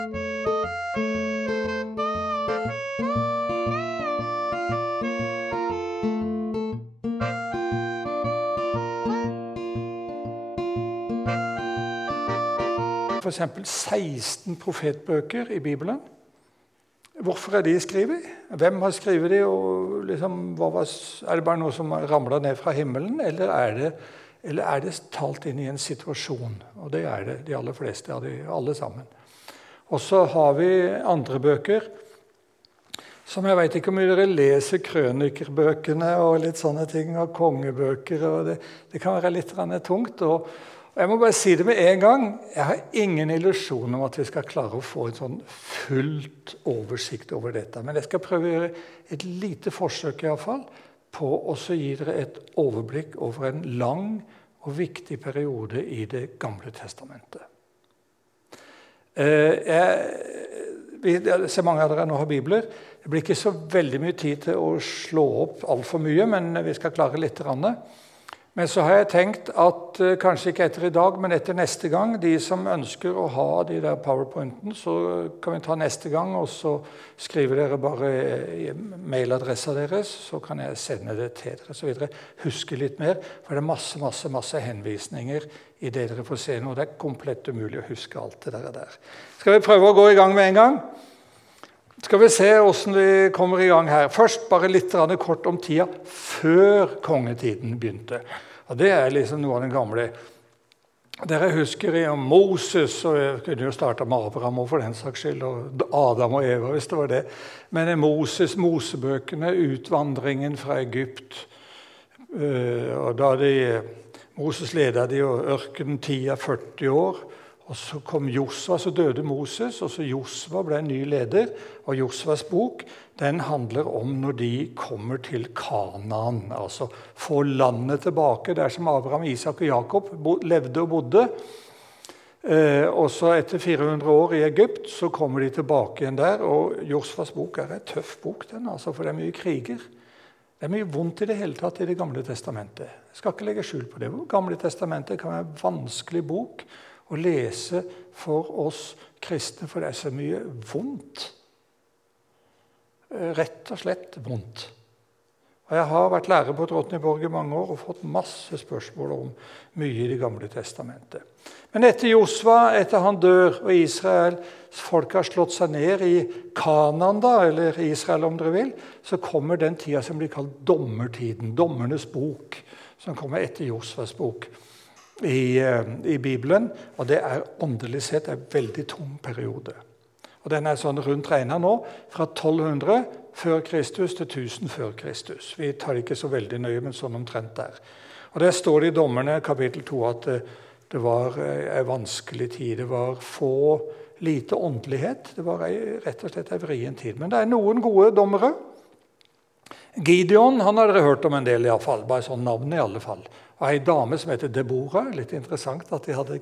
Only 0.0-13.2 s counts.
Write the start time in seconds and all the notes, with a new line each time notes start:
Already playing: F2 A3 A4
0.14 F2 C#5
0.45 A4 D#5
0.64 F2 F5
0.95 A3 C#5
1.15 F2
1.47 A4 C5
1.64 F2 C5
1.97 A4 D#5
2.15 F2
2.34 D5
2.48 A4 C5 D5 F5
2.65 A#2
2.70 C#5
2.99 A#3 D5
3.16 A#2
3.49 F4
3.67 A#2 E5
4.00 D4
4.07 D5
4.19 A#2 D5
4.52 F4 F5
4.69 A#2 D5
5.01 A#3 C#5
5.19 A#2
5.53 F4 A#4
5.70 F2 A4
6.03 A3
6.21 F2
6.54 A4
6.72 A#2
7.04 A#3
7.21 A#2 C5 D5 F5
7.53 F4 G5
7.72 A#2
8.05 D4 D5
8.24 A#2 D5
8.57 F4 D5
8.74 A#2 A#4
9.05 A#3 A#4
9.24 A#2
9.56 F4
9.75 A#2
10.09 D4
10.25 A#2
10.58 F4
10.76 A#2
11.09 A#3
11.26 A#2 C5 D5 F5
11.59 F4 G5
11.77 A#2
12.09 D4 D5
12.28 A#2 G4 A#4 D5
12.58 F4 G4 A#4 D5
12.77 A#2 A#4
13.09 A#3 G4 A#4 D5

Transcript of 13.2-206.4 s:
f.eks. 16 profetbøker i Bibelen. Hvorfor er de skrevet? Hvem har skrevet de? og liksom, var, Er det bare noe som ramla ned fra himmelen, eller er, det, eller er, det, talt inn i en situasjon? Og det er det, de aller fleste av de, alle sammen. Og så har vi andre bøker som jeg vet ikke om dere leser krønikerbøkene og litt sånne ting, og kongebøker. og Det, det kan være litt tungt. og og jeg må bare si det med en gang. Jeg har ingen illusjon om at vi skal klare å få en sånn fullt oversikt over dette. Men jeg skal prøve å gjøre et lite forsøk i alle fall, på å gi dere et overblikk over en lang og viktig periode i Det gamle testamentet. Eh, jeg ser mange av dere nå har bibler. Det blir ikke så veldig mye tid til å slå opp altfor mye, men vi skal klare litt. Rann. Men så har jeg tenkt at eh, kanskje ikke etter i dag, men etter neste gang De som ønsker å ha de der powerpointene, så kan vi ta neste gang. Og så skriver dere bare mailadressa deres, så kan jeg sende det til dere. så videre. Huske litt mer, for det er masse masse, masse henvisninger i det dere får se nå. Det er komplett umulig å huske alt det der. Skal vi prøve å gå i gang med en gang? Skal vi se åssen vi kommer i gang her. Først bare litt kort om tida før kongetiden begynte. Og Det er liksom noe av den gamle. Dere husker om Moses, og jeg kunne jo starta med Abraham og for den saks skyld, og Adam og Eva, hvis det var det. Men Moses, Mosebøkene, utvandringen fra Egypt eh, og da de, Moses leda de jo ørkentida 40 år. Og Så kom Josva, så døde Moses, og så Josva ble en ny leder. Og Josvas bok den handler om når de kommer til Kanaan. Altså få landet tilbake der som Abraham, Isak og Jakob levde og bodde. Eh, og så Etter 400 år i Egypt så kommer de tilbake igjen der. og Josvas bok er en tøff bok, den, altså, for det er mye kriger. Det er mye vondt i det hele tatt i Det gamle testamentet. Jeg skal ikke legge skjul på det. Gamle testamentet kan være en vanskelig bok å lese for oss kristne, for det er så mye vondt. Eh, rett og slett vondt. Og Jeg har vært lærer på Trottenborg i mange år og fått masse spørsmål om mye i Det gamle testamentet. Men etter Josva, etter han dør, og Israel folk har slått seg ned i Kanan, da, eller Israel om dere vil, så kommer den tida som blir kalt dommertiden. Dommernes bok, som kommer etter Josvas bok i, eh, i, Bibelen. Og det er åndelig sett en veldig tung periode. Og Den er sånn rundt regna nå fra 1200 før Kristus til 1000 før Kristus. Vi tar det ikke så veldig nøye, men sånn omtrent der. Og Der står det i Dommerne kapittel 2 at det, det var ei en vanskelig tid. Det var få, lite åndelighet. Det var rett og slett en vrien tid. Men det er noen gode dommere. Gideon han har dere hørt om en del, i alle fall. bare sånn navn i alle fall. Og ei dame som heter Deborah. Litt interessant at de hadde